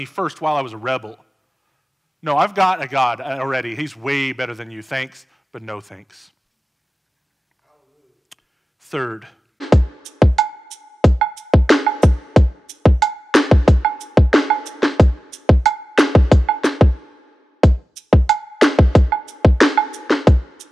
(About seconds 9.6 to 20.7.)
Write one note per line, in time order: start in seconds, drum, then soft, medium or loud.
9.72 kick loud
9.72 closed hi-hat medium
10.06 cabasa medium
10.22 kick medium
10.38 closed hi-hat medium
10.38 high woodblock medium
10.71 cabasa medium
11.04 kick loud
11.04 closed hi-hat medium
11.21 high woodblock medium
11.37 cabasa medium
11.54 kick medium
11.69 finger snap loud
11.69 snare loud
11.69 closed hi-hat medium
11.86 high woodblock medium
12.03 kick medium
12.03 cabasa medium
12.36 kick loud
12.36 closed hi-hat medium
12.69 cabasa medium
12.85 kick medium
13.02 closed hi-hat medium
13.02 high woodblock medium
13.34 finger snap medium
13.34 snare loud
13.34 cabasa medium
13.51 kick medium
13.68 kick loud
13.68 closed hi-hat medium
13.85 high woodblock medium
14.01 cabasa medium
14.17 kick medium
14.33 finger snap loud
14.33 snare loud
14.33 closed hi-hat medium
14.50 high woodblock medium
14.66 cabasa medium
14.83 snare medium
15.00 kick loud
15.00 closed hi-hat medium
15.33 cabasa medium
15.49 kick medium
15.66 closed hi-hat medium
15.66 high woodblock medium
15.98 finger snap medium
15.98 snare loud
15.98 cabasa medium
16.15 kick medium
16.31 kick loud
16.31 closed hi-hat medium
16.48 high woodblock medium
16.64 snare medium
16.64 cabasa medium
16.81 kick medium
17.63 kick loud
17.63 closed hi-hat medium
17.97 cabasa medium
18.13 kick medium
18.29 closed hi-hat medium
18.29 high woodblock medium
18.61 finger snap medium
18.61 snare loud
18.61 cabasa medium
18.79 kick medium
18.95 kick loud
18.95 closed hi-hat medium
19.12 high woodblock medium
19.28 cabasa medium
19.45 kick medium
19.60 finger snap loud
19.60 snare loud
19.60 closed hi-hat medium
19.77 high woodblock medium
19.93 cabasa medium
20.10 snare medium
20.27 kick loud
20.27 closed hi-hat medium
20.60 cabasa medium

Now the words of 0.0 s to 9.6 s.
first while I was a rebel. No, I've got a God already. He's way better than you. Thanks, but no thanks. Third,